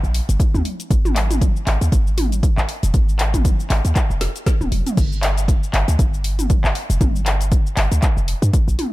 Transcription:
0.03 0.20 A#1 medium
0.03 shaker soft
0.15 open hi-hat medium
0.29 0.37 G1 loud
0.29 closed hi-hat soft
0.29 shaker medium
0.40 kick loud
0.40 closed hi-hat medium
0.40 shaker medium
0.54 0.62 D#2 loud
0.54 mid tom medium
0.54 shaker soft
0.65 open hi-hat medium
0.80 closed hi-hat medium
0.80 shaker medium
0.90 1.49 G#1 loud
0.90 kick loud
0.90 closed hi-hat medium
0.90 shaker medium
1.05 mid tom medium
1.05 shaker soft
1.16 clap medium
1.16 open hi-hat medium
1.31 closed hi-hat soft
1.31 mid tom medium
1.31 shaker medium
1.41 kick loud
1.41 closed hi-hat medium
1.41 shaker medium
1.56 shaker soft
1.67 1.77 G#1 medium
1.67 clap medium
1.67 open hi-hat medium
1.81 1.89 D#2 medium
1.81 closed hi-hat soft
1.81 shaker medium
1.92 2.51 G#1 medium
1.92 kick loud
1.92 closed hi-hat medium
1.92 shaker medium
2.07 shaker soft
2.18 open hi-hat medium
2.18 mid tom medium
2.32 closed hi-hat soft
2.32 shaker medium
2.43 kick loud
2.43 closed hi-hat medium
2.43 shaker medium
2.58 2.65 G#1 medium
2.58 clap medium
2.58 shaker soft
2.69 open hi-hat medium
2.83 2.91 F1 loud
2.83 closed hi-hat medium
2.83 shaker medium
2.94 3.53 G#1 loud
2.94 kick loud
2.94 closed hi-hat medium
2.94 shaker medium
3.09 shaker soft
3.19 clap medium
3.19 open hi-hat medium
3.34 kick medium
3.34 closed hi-hat soft
3.34 mid tom medium
3.34 shaker medium
3.45 kick loud
3.45 closed hi-hat medium
3.45 shaker medium
3.60 shaker soft
3.70 3.81 G#1 medium
3.70 clap medium
3.70 open hi-hat medium
3.85 3.93 D#2 medium
3.85 closed hi-hat soft
3.85 shaker medium
3.96 kick loud
3.96 clap medium
3.96 closed hi-hat medium
3.96 shaker medium
4.10 4.27 F1 medium
4.10 shaker soft
4.21 snare medium
4.21 open hi-hat loud
4.36 closed hi-hat soft
4.36 shaker medium
4.46 kick loud
4.46 snare medium
4.46 closed hi-hat medium
4.46 shaker medium
4.61 4.69 D#1 medium
4.61 mid tom medium
4.61 shaker soft
4.72 4.82 F1 medium
4.72 open hi-hat medium
4.87 closed hi-hat medium
4.87 mid tom medium
4.87 shaker medium
4.97 5.56 G1 loud
4.97 kick loud
4.97 closed hi-hat medium
4.97 crash loud
4.97 shaker medium
5.12 shaker soft
5.23 clap loud
5.23 open hi-hat loud
5.37 closed hi-hat soft
5.37 shaker medium
5.48 kick loud
5.48 closed hi-hat medium
5.48 shaker medium
5.63 shaker soft
5.73 5.84 G1 medium
5.73 clap loud
5.73 open hi-hat medium
5.88 5.96 D2 medium
5.88 closed hi-hat soft
5.88 shaker medium
5.99 6.58 G1 medium
5.99 kick loud
5.99 closed hi-hat medium
5.99 shaker medium
6.14 shaker soft
6.24 open hi-hat medium
6.39 closed hi-hat soft
6.39 mid tom medium
6.39 shaker medium
6.50 kick loud
6.50 closed hi-hat medium
6.50 shaker medium
6.64 6.72 G1 medium
6.64 clap loud
6.64 shaker soft
6.75 open hi-hat medium
6.90 6.98 F1 loud
6.90 closed hi-hat soft
6.90 shaker medium
7.01 7.59 G1 loud
7.01 kick loud
7.01 closed hi-hat medium
7.01 mid tom medium
7.01 shaker medium
7.16 shaker soft
7.26 clap medium
7.26 open hi-hat medium
7.41 closed hi-hat soft
7.41 shaker medium
7.52 kick loud
7.52 closed hi-hat medium
7.52 shaker medium
7.67 shaker soft
7.77 7.87 G1 medium
7.77 clap loud
7.77 open hi-hat medium
7.92 7.99 D2 medium
7.92 closed hi-hat soft
7.92 shaker medium
8.02 kick loud
8.02 clap medium
8.02 closed hi-hat medium
8.02 shaker medium
8.17 8.34 F1 medium
8.17 shaker soft
8.28 open hi-hat medium
8.42 8.50 G2 loud
8.42 closed hi-hat soft
8.42 shaker medium
8.53 kick loud
8.53 closed hi-hat medium
8.53 shaker medium
8.68 8.76 A#1 loud
8.68 shaker soft
8.79 open hi-hat medium
8.79 mid tom medium

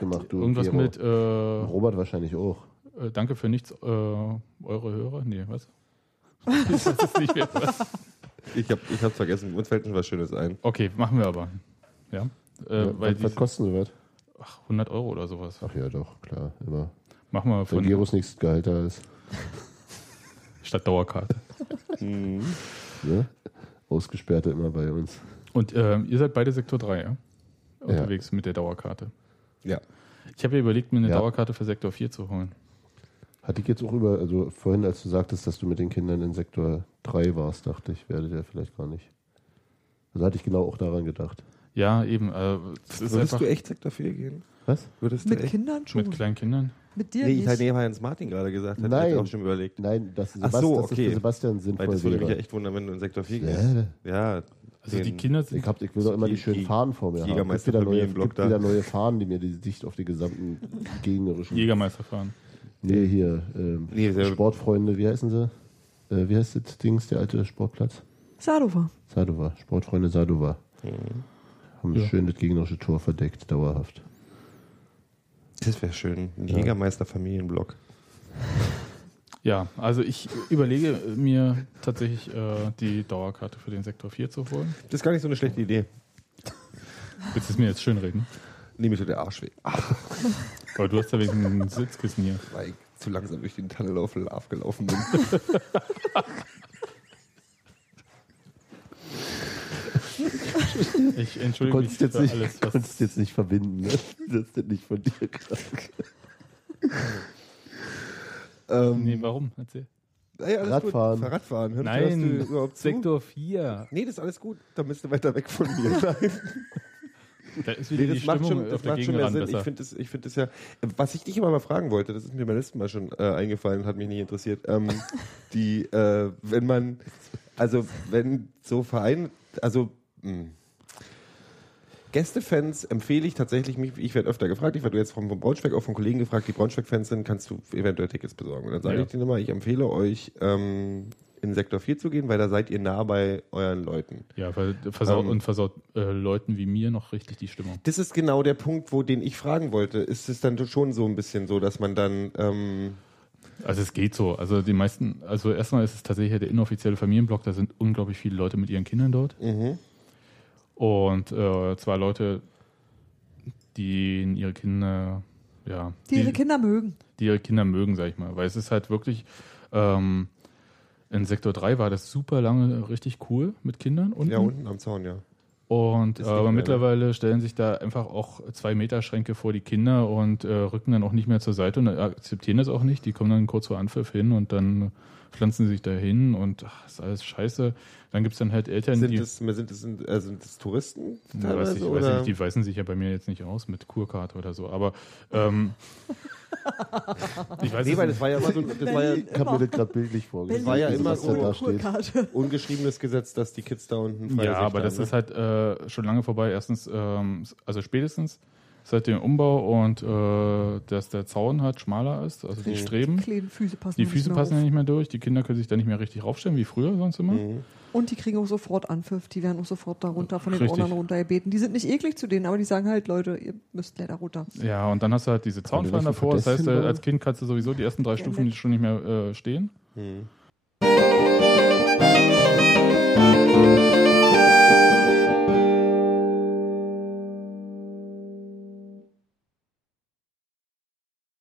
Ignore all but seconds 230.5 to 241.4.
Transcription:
230.82 230.97 G3 medium
230.82 230.98 A#3 medium
230.82 230.98 D4 medium
230.82 230.99 G4 medium
230.82 230.99 A#4 medium
230.97 231.19 G3 medium
230.97 231.19 A#3 medium
230.97 231.18 D4 medium
230.97 231.13 C5 medium
231.01 231.17 G4 medium
231.11 231.28 A#4 medium
231.18 231.38 G3 soft
231.18 231.39 A#3 soft
231.18 231.40 D4 medium
231.18 231.40 G4 medium
231.26 231.40 C5 medium
231.39 231.54 G3 medium
231.39 231.55 A#3 medium
231.39 231.57 D4 medium
231.39 231.57 G4 medium
231.39 231.59 D5 medium
231.55 231.77 G3 soft
231.55 231.78 A#3 soft
231.55 231.78 D4 medium
231.55 231.76 G4 medium
231.55 231.72 C5 medium
231.71 231.86 D5 medium
231.77 232.00 A#3 soft
231.77 232.00 D4 soft
231.77 231.99 G4 soft
231.87 231.92 G5 medium
231.98 232.15 C3 medium
231.98 232.13 D#3 medium
231.98 232.15 G3 medium
231.98 232.16 C4 medium
231.98 232.16 D#4 medium
231.98 232.16 F5 medium
232.15 232.36 D#3 medium
232.15 232.36 G3 medium
232.15 232.36 C4 medium
232.15 232.35 D#4 medium
232.15 232.28 D#5 medium
232.29 232.46 D5 medium
232.36 232.59 C3 soft
232.36 232.55 D#3 medium
232.36 232.57 G3 soft
232.36 232.58 C4 medium
232.36 232.57 D#4 medium
232.45 232.60 C5 medium
232.56 232.72 D#3 medium
232.56 232.74 G3 medium
232.56 232.74 C4 medium
232.56 232.75 D#4 medium
232.56 232.77 D#5 medium
232.73 232.95 D#3 soft
232.73 232.95 G3 medium
232.73 232.94 C4 medium
232.73 232.91 A#4 medium
232.77 232.93 D#4 medium
232.90 233.18 C5 medium
232.94 233.16 G3 soft
232.94 233.16 C4 soft
232.94 233.16 D#4 soft
233.15 233.31 D2 medium
233.15 233.32 A2 medium
233.15 233.29 D3 medium
233.15 233.32 A3 medium
233.15 233.32 D4 medium
233.15 233.32 F4 medium
233.15 233.35 A4 medium
233.31 233.52 D3 medium
233.31 233.53 A3 medium
233.31 233.52 D4 medium
233.31 233.52 F4 medium
233.31 233.46 C5 medium
233.47 233.65 A#4 medium
233.54 233.75 D2 soft
233.54 233.75 A2 medium
233.54 233.73 D3 soft
233.54 233.75 A3 medium
233.54 233.75 D4 medium
233.54 233.75 F4 medium
233.63 233.79 C5 medium
233.74 233.89 D3 medium
233.74 233.90 A3 medium
233.74 233.90 D4 medium
233.74 233.92 F4 medium
233.74 233.95 D5 medium
233.90 234.11 D3 soft
233.90 234.12 A3 medium
233.90 234.11 D4 medium
233.90 234.09 F4 medium
233.90 234.07 C5 medium
234.05 234.24 D5 medium
234.10 234.31 D3 soft
234.10 234.32 A3 soft
234.10 234.32 D4 soft
234.10 234.32 F4 soft
234.22 234.36 A5 medium
234.31 234.46 G3 medium
234.31 234.48 A#3 medium
234.31 234.49 D4 medium
234.31 234.49 G4 medium
234.31 235.21 G5 loud
234.47 234.69 G3 medium
234.47 234.69 A#3 medium
234.47 234.67 G4 medium
234.68 234.89 G3 soft
234.68 234.90 A#3 medium
234.68 234.91 D4 medium
234.68 234.91 G4 medium
234.90 235.04 G3 medium
234.90 235.05 A#3 medium
234.90 235.06 D4 medium
234.90 235.07 G4 medium
235.05 235.28 G3 soft
235.05 235.28 A#3 medium
235.05 235.27 D4 medium
235.05 235.26 G4 medium
235.27 235.49 A#3 soft
235.27 235.50 D4 soft
235.27 235.49 G4 soft
235.48 238.98 G3 medium
235.48 239.01 A#3 medium
235.53 239.03 D4 medium
235.53 239.04 G4 medium

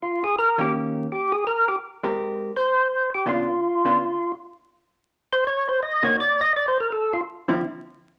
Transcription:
0.02 0.23 F4 medium
0.24 0.36 G#4 medium
0.39 0.59 A#4 medium
0.58 1.05 D#3 medium
0.58 1.05 A#3 medium
0.58 1.06 C#4 medium
0.58 1.06 G4 medium
0.58 0.73 G4 medium
1.12 1.32 G4 medium
1.32 1.44 G#4 medium
1.47 1.68 A#4 medium
1.68 1.76 G4 medium
2.03 2.50 G#3 medium
2.03 2.51 C4 medium
2.03 2.51 G4 medium
2.03 2.51 A#4 medium
2.56 3.10 C5 medium
3.14 3.26 G4 medium
3.26 3.46 C#3 medium
3.26 3.47 B3 medium
3.26 3.47 D4 medium
3.26 3.47 F4 medium
3.26 4.32 F4 medium
3.85 3.97 C#3 medium
3.85 3.97 B3 medium
3.85 3.97 D4 medium
3.85 3.98 F4 medium
5.33 5.44 C5 loud
5.47 5.68 C#5 loud
5.69 5.80 C5 medium
5.83 6.03 D#5 medium
6.03 6.15 C3 medium
6.03 6.15 A#3 medium
6.03 6.15 D#4 medium
6.03 6.15 F#4 medium
6.03 6.17 C#5 loud
6.20 6.41 D5 medium
6.41 6.53 D#5 loud
6.56 6.66 D5 medium
6.68 6.78 C5 medium
6.80 6.90 A#4 medium
6.92 7.13 A4 medium
7.13 7.21 F4 loud
7.48 7.60 D3 medium
7.48 7.60 F3 medium
7.48 7.60 C4 medium
7.48 7.61 E4 medium

